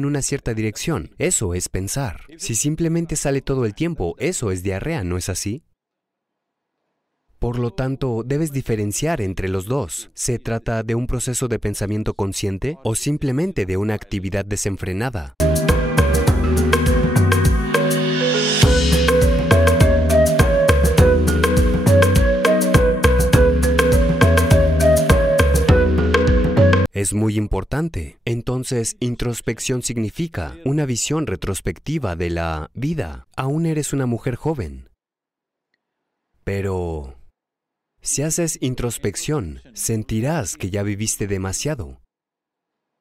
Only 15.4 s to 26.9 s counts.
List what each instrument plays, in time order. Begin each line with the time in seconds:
Already playing: log drum bass D#2, ambient pad D#3 A#3 C#4 G4
15.40 marimba D#3 A#3 C#4 G4, balafon D#5
15.56 shaker
15.69 balafon B4, kick, cross-stick, high conga, low conga, shaker
15.97 log drum bass C#2, balafon C#5, cross-stick, high conga, low conga, shaker
16.13 balafon A#4, high conga, shaker
16.27 log drum bass D#2, marimba D#3 G#3 B3 F#4, ambient pad G#3 B3 F#4, kick, low conga, shaker
16.44 balafon F#4
16.57 balafon G#4, high conga, shaker
16.73 marimba D#3 G#3 B3 F#4, cross-stick, shaker
16.86 balafon B4, kick, shaker
17.03 high conga
17.15 log drum bass F#2, marimba D#3 G#3 B3 F#4, high conga, shaker
17.32 cross-stick, shaker
17.45 kick, reverse cymbal, shaker
17.74 marimba D#3 G#3 B3 F#4, balafon C#5, cross-stick, shaker
17.91 shaker
18.21 balafon B4
18.34 balafon G#4
18.62 log drum bass C#2, marimba E3 B3 C#4 G#4, balafon G#4, soft synth lead B4, kick, crash, low conga, shaker
18.92 balafon B4, high conga, shaker
19.08 marimba E3 B3 C#4 G#4, soft synth lead B4, cross-stick, shaker
19.21 balafon C#5, kick, shaker
19.39 high conga
19.51 log drum bass E2, marimba E3 B3 C#4 G#4, soft synth lead C#5, balafon E5, cross-stick, high conga, shaker
19.67 balafon C#5, cross-stick, shaker
19.80 log drum bass D#2, marimba D#3 A#3 C#4 G4, soft synth lead C#5, balafon D#5, kick, shaker
20.10 marimba D#3 A#3 C#4 G4, soft synth lead D#5, balafon E5, shaker
20.26 balafon D#5, shaker
20.39 balafon C#5, soft synth lead C#5, kick, cross-stick, high conga, low conga, shaker
20.69 log drum bass C#2, balafon B4, cross-stick, shaker
20.83 balafon A#4, high conga, shaker
20.98 log drum bass D#2, marimba F#3 B3 D#4 G#4, balafon F#4, soft synth lead B4, kick, low conga, shaker
21.27 balafon G#4, high conga, shaker
21.44 marimba F#3 B3 D#4 G#4, balafon G#4, soft synth lead B4, cross-stick, shaker
21.57 balafon B4, kick, shaker
21.74 high conga
21.86 log drum bass F#2, marimba F#3 B3 D#4 G#4, balafon C#5, soft synth lead C#5, high conga, shaker
22.02 balafon B4, cross-stick, shaker
22.15 balafon C#5, soft synth lead C#5, kick, shaker
22.45 marimba F#3 B3 D#4 G#4, balafon D#5, soft synth lead D#5, cross-stick, shaker
22.61 balafon C#5, shaker
22.74 soft synth lead B4, kick, cross-stick, high conga, low conga, shaker
23.04 log drum bass B1, balafon B4, soft synth lead B4, cross-stick, shaker
23.19 high conga, shaker
23.33 log drum bass C#2, marimba E3 B3 C#4 G#4, balafon G#4, soft synth lead B4, kick, low conga, shaker
23.63 balafon B4, high conga, shaker
23.79 marimba E3 B3 C#4 G#4, balafon B4, soft synth lead B4, cross-stick, shaker
23.92 balafon C#5, kick, shaker
24.09 high conga
24.21 log drum bass E2, marimba E3 B3 C#4 G#4, soft synth lead C#5, balafon E5, cross-stick, high conga, shaker
24.37 balafon C#5, cross-stick, shaker
24.51 log drum bass D#2, marimba D#3 A#3 C#4 G4, soft synth lead C#5, balafon D#5, kick, shaker
24.80 marimba D#3 A#3 C#4 G4, soft synth lead D#5, balafon E5, shaker
24.97 balafon D#5, shaker
25.10 balafon C#5, soft synth lead C#5, kick, cross-stick, high conga, low conga, shaker
25.39 log drum bass C#2, balafon B4, cross-stick, shaker
25.54 balafon A#4, high conga, shaker
25.68 log drum bass D#2, marimba F#3 B3 D#4 G#4, balafon F#4, soft synth lead B4, kick, low conga
25.98 balafon G#4, high conga
26.14 marimba F#3 B3 D#4 G#4, balafon G#4, soft synth lead B4, cross-stick
26.27 balafon B4, kick
26.44 high conga
26.56 log drum bass F#2, marimba F#3 B3 D#4 G#4, balafon C#5, soft synth lead C#5, high conga
26.73 balafon B4, cross-stick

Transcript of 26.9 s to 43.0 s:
Es muy importante. Entonces, introspección significa una visión retrospectiva de la vida. Aún eres una mujer joven. Pero... Si haces introspección, sentirás que ya viviste demasiado.